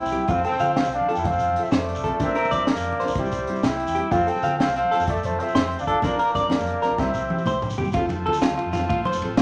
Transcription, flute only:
0.00 0.32 G5 loud
0.30 0.44 F5 loud
0.45 0.77 G5 loud
0.76 0.92 F5 loud
0.92 1.13 F5 medium
1.13 1.26 G5 medium
1.25 1.64 F5 medium
1.63 1.72 E5 medium
1.70 2.19 D5 medium
2.21 2.65 E5 medium
2.70 3.14 D5 medium
3.16 3.66 C5 medium
3.64 4.13 G5 loud
4.11 4.30 F5 loud
4.29 4.60 G5 loud
4.61 4.75 F5 medium
4.77 5.06 F5 loud
5.08 5.27 D5 medium
5.25 5.43 C5 medium
5.41 5.79 E5 medium
5.80 5.87 F5 medium
5.89 6.03 F5 medium
6.04 6.30 D5 medium
6.51 7.01 D5 medium
6.99 7.63 E5 medium

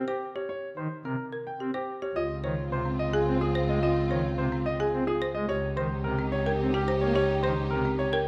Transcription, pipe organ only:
0.77 0.87 D#3 soft
1.05 1.15 C3 soft
1.60 1.71 C4 soft
2.44 2.54 D#3 medium
2.71 2.82 C3 medium
3.27 3.37 C4 medium
3.69 3.79 G#3 medium
4.10 4.21 D#3 medium
4.38 4.48 C3 medium
4.93 5.04 C4 medium
5.35 5.46 G#3 medium
5.77 5.87 D#3 medium
6.05 6.15 C3 medium
6.61 6.71 C4 medium
7.02 7.13 A#3 medium
7.44 7.54 D#3 medium
7.71 7.82 C3 medium

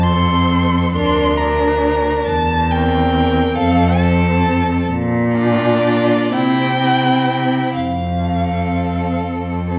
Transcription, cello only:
0.00 0.79 F2 medium
0.94 2.12 D2 medium
2.28 3.40 E2 medium
3.56 4.72 F2 medium
4.89 6.15 A#2 medium
6.32 7.59 C3 medium
7.75 9.04 F2 medium
9.22 9.78 F2 soft

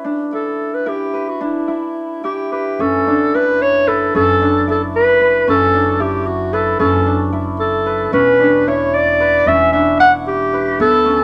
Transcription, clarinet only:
0.34 0.76 A4 medium
0.74 0.90 B4 medium
0.89 1.30 G4 medium
1.29 1.42 F#4 medium
1.43 2.21 E4 medium
2.25 2.50 G4 medium
2.53 2.82 G4 medium
2.81 3.37 A4 medium
3.35 3.63 B4 medium
3.62 3.90 C#5 medium
3.88 4.15 A4 medium
4.16 4.65 A4 loud
4.71 4.82 A4 medium
4.96 5.45 B4 medium
5.50 6.03 A4 loud
6.01 6.28 G4 medium
6.26 6.55 F#4 medium
6.53 6.80 A4 medium
6.80 7.29 A4 medium
7.60 8.10 A4 medium
8.14 8.69 B4 medium
8.68 8.96 C#5 medium
8.95 9.49 D5 medium
9.48 9.72 E5 loud
9.73 9.99 E5 medium
10.00 10.12 F#5 medium
10.28 10.77 G4 medium
10.81 11.23 A4 loud

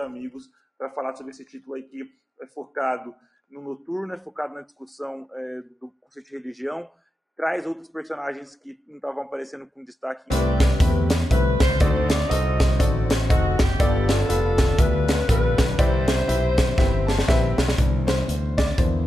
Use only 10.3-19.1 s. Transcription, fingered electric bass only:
10.31 10.73 C2 medium
10.80 11.23 E2 loud
11.31 11.56 C2 medium
11.60 11.78 C#2 loud
11.80 12.23 D2 loud
12.31 12.80 C2 loud
12.80 13.32 A1 loud
13.31 13.55 F1 medium
13.60 13.77 F#1 medium
13.80 14.22 G1 loud
14.30 14.72 F1 medium
14.78 15.21 D2 medium
15.29 15.54 A#1 loud
15.59 15.76 B1 medium
15.79 16.21 C2 loud
16.29 16.71 B1 medium
16.78 17.21 G1 medium
17.29 17.54 A#1 medium
17.58 17.76 B1 medium
17.79 18.21 C2 loud
18.28 18.71 D2 medium
18.78 19.04 E2 medium

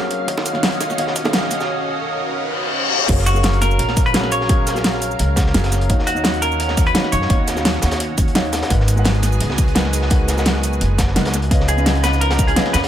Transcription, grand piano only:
0.00 0.30 F#3 medium
0.00 0.30 C#4 medium
0.00 0.30 G#4 medium
0.00 0.30 A#4 medium
0.00 0.28 F5 medium
0.27 0.52 D#3 medium
0.27 0.52 D#4 medium
0.27 0.53 F#4 medium
0.27 0.53 C#5 medium
0.27 0.53 F5 medium
0.53 0.96 D#3 medium
0.53 0.96 D#4 medium
0.53 0.97 F#4 medium
0.53 0.97 C#5 medium
0.53 0.98 F5 medium
0.98 1.22 D#3 medium
0.98 1.23 D#4 medium
0.98 1.23 F#4 medium
0.98 1.23 C#5 medium
0.98 1.23 F5 medium
1.24 1.67 D#3 medium
1.24 1.67 D#4 medium
1.24 1.67 F#4 medium
1.24 1.68 C#5 medium
1.24 1.68 F5 medium
3.08 3.32 F#3 medium
3.08 3.33 C#4 medium
3.08 3.33 G#4 medium
3.08 3.34 A#4 medium
3.08 3.34 F5 medium
3.34 4.11 F#3 medium
3.34 4.12 C#4 medium
3.34 4.12 G#4 medium
3.34 4.13 A#4 medium
3.34 4.13 F5 medium
4.13 4.22 F#3 medium
4.13 4.22 C#4 medium
4.13 4.22 G#4 medium
4.13 4.22 A#4 medium
4.13 4.23 F5 medium
4.48 4.73 F#3 medium
4.48 4.74 C#4 medium
4.48 4.74 G#4 medium
4.48 4.74 A#4 medium
4.48 4.74 F5 medium
4.75 5.52 F#3 medium
4.75 5.52 C#4 medium
4.75 5.53 G#4 medium
4.75 5.53 A#4 medium
4.75 5.53 F5 medium
5.54 5.62 F#3 medium
5.54 5.63 C#4 medium
5.54 5.63 G#4 medium
5.54 5.63 A#4 medium
5.54 5.63 F5 loud
5.89 6.13 D#3 medium
5.89 6.14 D#4 medium
5.89 6.14 F#4 medium
5.89 6.14 C#5 medium
5.89 6.15 F5 medium
6.15 6.92 D#3 medium
6.15 6.92 D#4 medium
6.15 6.93 F#4 medium
6.15 6.93 C#5 medium
6.15 6.94 F5 medium
6.94 7.03 D#3 medium
6.94 7.03 D#4 medium
6.94 7.03 F#4 medium
6.94 7.03 C#5 medium
6.94 7.03 F5 loud
7.29 7.53 D#3 medium
7.29 7.54 D#4 medium
7.29 7.55 F#4 medium
7.29 7.55 C#5 medium
7.29 7.55 F5 medium
7.55 8.32 D#3 medium
7.55 8.33 D#4 medium
7.55 8.33 F#4 medium
7.55 8.33 C#5 medium
7.55 8.34 F5 medium
8.34 8.43 D#3 medium
8.34 8.43 D#4 medium
8.34 8.43 F#4 medium
8.34 8.43 C#5 medium
8.34 8.44 F5 medium
8.70 8.94 G#3 medium
8.70 8.95 D#4 medium
8.70 8.95 A#4 medium
8.70 8.95 B4 medium
8.70 8.95 F#5 medium
8.96 9.73 G#3 medium
8.96 9.73 D#4 medium
8.96 9.74 A#4 medium
8.96 9.74 B4 medium
8.96 9.75 F#5 medium
9.75 9.83 G#3 medium
9.75 9.84 D#4 medium
9.75 9.84 A#4 medium
9.75 9.84 B4 medium
9.75 9.84 F#5 medium
10.10 10.35 G#3 medium
10.10 10.35 D#4 medium
10.10 10.35 A#4 medium
10.10 10.36 B4 medium
10.10 10.36 F#5 medium
10.36 11.13 G#3 medium
10.36 11.14 D#4 medium
10.36 11.14 A#4 medium
10.36 11.14 B4 medium
10.36 11.15 F#5 medium
11.15 11.24 G#3 medium
11.15 11.24 D#4 medium
11.15 11.24 A#4 medium
11.15 11.24 B4 medium
11.15 11.24 F#5 loud
11.50 11.75 C#3 medium
11.50 11.76 C#4 medium
11.50 11.76 B4 medium
11.50 11.76 D#5 medium
11.50 11.76 F5 medium
11.76 12.54 C#3 medium
11.76 12.54 C#4 medium
11.76 12.54 B4 medium
11.76 12.55 D#5 medium
11.76 12.55 F5 medium
12.55 12.64 C#3 medium
12.55 12.64 C#4 medium
12.55 12.64 B4 medium
12.55 12.65 D#5 medium
12.55 12.65 F5 loud

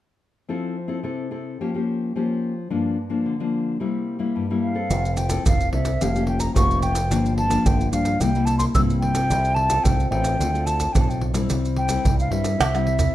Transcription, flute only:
4.61 5.18 F5 medium
5.17 5.45 G5 medium
5.47 5.72 F5 medium
5.73 6.04 E5 medium
6.02 6.27 F5 medium
6.28 6.41 G5 medium
6.40 6.55 A#5 medium
6.56 6.81 C#6 medium
6.82 7.34 G5 medium
7.38 7.68 A5 medium
7.67 7.92 G5 medium
7.92 8.22 F5 medium
8.21 8.47 G5 medium
8.46 8.58 A5 medium
8.58 8.64 C6 medium
8.75 8.81 E6 medium
9.00 9.56 G5 loud
9.55 9.85 A5 loud
9.84 10.10 G5 medium
10.11 10.68 G5 loud
10.66 10.94 A5 medium
10.93 11.02 G5 medium
11.01 11.11 A5 medium
11.09 11.23 G5 medium
11.78 12.16 G5 medium
12.20 12.33 F5 medium
12.31 13.14 E5 medium

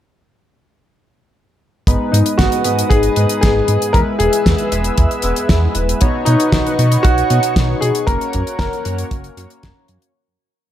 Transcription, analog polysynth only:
1.87 2.62 G#2 medium
1.87 2.62 G#3 medium
1.87 2.62 B3 medium
1.87 2.62 D#4 medium
1.87 2.62 B4 loud
2.65 3.14 G#2 medium
2.65 3.14 G#3 medium
2.65 3.14 B3 medium
2.65 3.14 D#4 medium
2.65 3.14 B4 medium
3.17 3.91 G#2 medium
3.17 3.91 G#3 medium
3.17 3.91 B3 medium
3.17 3.91 D#4 medium
3.17 3.91 B4 loud
3.94 4.69 G#3 medium
3.94 4.69 B3 medium
3.94 4.69 E4 medium
3.94 4.69 B4 loud
4.72 5.20 G#3 medium
4.72 5.20 B3 medium
4.72 5.20 E4 medium
4.72 5.20 B4 loud
5.23 5.98 G#3 medium
5.23 5.98 B3 medium
5.23 5.98 E4 medium
5.23 5.98 B4 loud
6.01 6.76 B2 medium
6.01 6.76 B3 medium
6.01 6.76 D#4 medium
6.01 6.76 F#4 medium
6.01 6.76 C#5 loud
6.79 7.27 B2 medium
6.79 7.27 B3 medium
6.79 7.27 D#4 medium
6.79 7.27 F#4 medium
6.79 7.27 C#5 loud
7.30 8.05 B2 medium
7.30 8.05 B3 medium
7.30 8.05 D#4 medium
7.30 8.05 F#4 medium
7.30 8.05 C#5 loud
8.08 8.83 A#3 medium
8.08 8.82 C#4 medium
8.08 8.83 F#4 medium
8.08 8.83 C#5 loud
8.86 9.34 A#3 medium
8.86 9.34 C#4 medium
8.86 9.34 F#4 medium
8.86 9.34 C#5 loud
9.37 10.12 A#3 medium
9.37 10.12 C#4 medium
9.37 10.12 F#4 medium
9.37 10.12 C#5 loud

